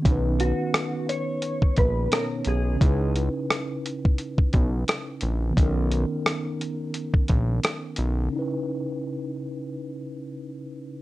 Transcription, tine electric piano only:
X:1
M:4/4
L:1/8
Q:"Swing 16ths" 1/4=87
K:B
V:1 name="Tine electric piano"
[D,B,CDB]6 [B,,B,CDc]2 | [C,CDEB]8 | [D,B,CDA]8 | [C,CDEB]8 |]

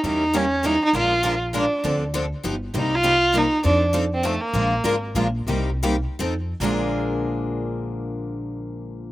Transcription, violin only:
X:1
M:3/4
L:1/8
Q:"Swing" 1/4=200
K:Bbmix
V:1 name="Violin"
E2 ^C2 E E | F3 z D2 | z6 | E F3 E2 |
D2 z C =A, B,- | B,3 z3 | z6 | z6 |
z6 |]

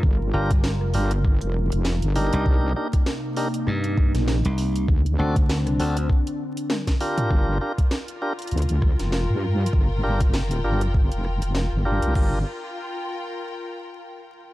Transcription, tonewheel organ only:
X:1
M:4/4
L:1/16
Q:"Swing 16ths" 1/4=99
K:Gm
V:1 name="Tonewheel organ"
z2 [DFGB] z3 [DFGB] z6 z [DEGB]2- | [DEGB]2 [DEGB]2 z2 [DEGB]2 z8 | z2 [CD^FA] z3 [CDFA] z6 z [D=FGB]2- | [DFGB]2 [DFGB]2 z2 [DFGB]2 z8 |
z2 [DFGB] z3 [DFGB] z6 z [DFGB]2 | [DFGB]2 z12 z2 |]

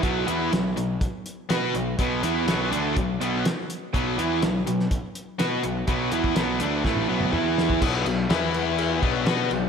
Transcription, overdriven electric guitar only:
X:1
M:4/4
L:1/8
Q:1/4=123
K:Bm
V:1 name="Overdriven electric guitar" clef=bass
[B,,F,B,] [E,B,E] [B,,F,] [B,,F,] z2 [B,FB] [B,,F,] | [B,,F,B,] [E,B,E] [B,,F,B,] [D,A,D] [B,,F,] [B,,F,B,] z2 | [B,,F,B,] [E,B,E] [B,,F,] [B,,F,] z2 [B,FB] [B,,F,] | [B,,F,B,] [E,B,E] [B,,F,B,] [D,A,D] [A,,E,A,] [B,,F,B,] [E,B,E]2 |
z8 |]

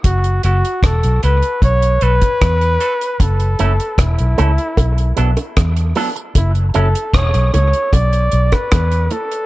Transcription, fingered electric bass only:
X:1
M:4/4
L:1/16
Q:1/4=76
K:F#m
V:1 name="Fingered electric bass" clef=bass
F,,,2 F,,, z E,,, B,,, C,, z B,,,2 B,,, z E,,2 z2 | F,,,2 F,,, z E,,, B,,, C,, z B,,,2 B,,, z E,,2 z2 | F,,,2 F,,, z E,,, B,,, C,, z B,,,2 B,,, z E,,2 z2 |]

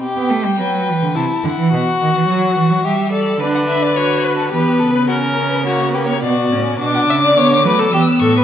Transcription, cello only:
X:1
M:3/4
L:1/16
Q:1/4=106
K:Em
V:1 name="Cello" clef=bass
z B, A, G, F,2 E, D, C,2 D, E, | B,,2 ^D, E, F,2 E, F, G,4 | D,8 E,2 ^C,2- | ^C,8 B,,2 A,,2 |
[K:Bm] B,,2 C,2 D,2 F,2 E,2 A,,2 |]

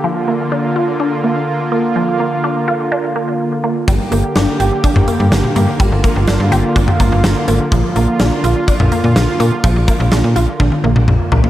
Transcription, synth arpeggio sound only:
X:1
M:4/4
L:1/8
Q:1/4=125
K:Bbmix
V:1 name="Synth arpeggio sound"
F, B, D F D B, z B, | F, B, D F D B, z B, | G, B, D G D B, z B, | G, B, D G D B, z B, |
F, B, D F D B, z B, | F, B, D F D B, z B, |]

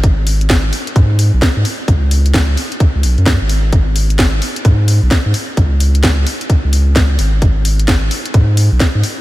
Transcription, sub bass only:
X:1
M:4/4
L:1/16
Q:"Swing 16ths" 1/4=130
K:C#dor
V:1 name="Sub bass" clef=bass
G,,,6 z2 G,,3 B,,, z G,, z2 | C,,6 z3 C,, B,,, F,,2 G,,,3 | G,,,6 z2 G,,3 B,,, z G,, z2 | C,,6 z3 C,,4- C,, G,,,2 |
G,,,6 z2 G,,3 B,,, z G,, z2 |]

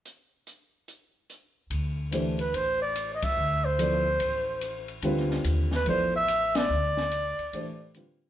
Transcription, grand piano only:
X:1
M:4/4
L:1/8
Q:"Swing" 1/4=144
K:Ddor
V:1 name="Grand piano"
z8 | z2 [E,A,DGc] z4 z | z2 [F,B,EAd] z4 z | [D,G,CFB]3 z [F,B,EAd] z3 |
z4 [E,A,DGc]2 [D,G,CFB]2 |]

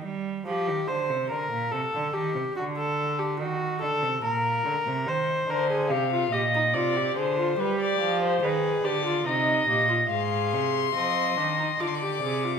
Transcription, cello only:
X:1
M:3/4
L:1/16
Q:1/4=72
K:Cm
V:1 name="Cello" clef=bass
G,2 F, E, D, C, D, B,, C, D, E, C, | D,4 E,2 D, C, B,,2 D, C, | E,2 D,2 C,2 B,,2 C,2 D,2 | G,2 F,2 E,2 D,2 C,2 B,,2 |
A,,2 C,2 F,2 E,2 D,2 C,2 |]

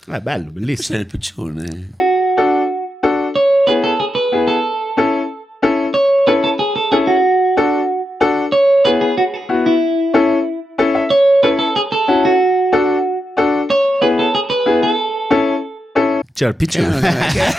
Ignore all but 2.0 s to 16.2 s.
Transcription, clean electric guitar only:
X:1
M:4/4
L:1/8
Q:1/4=186
K:A
V:1 name="Clean electric guitar"
F4- F z3 | c2 B A G B2 A- | A4- A z3 | c2 B A G A G F- |
F4- F z3 | c2 B G F G2 E- | E4- E z3 | c2 B A G A2 F- |
F4- F z3 | c2 B A G B2 A- | A4- A z3 |]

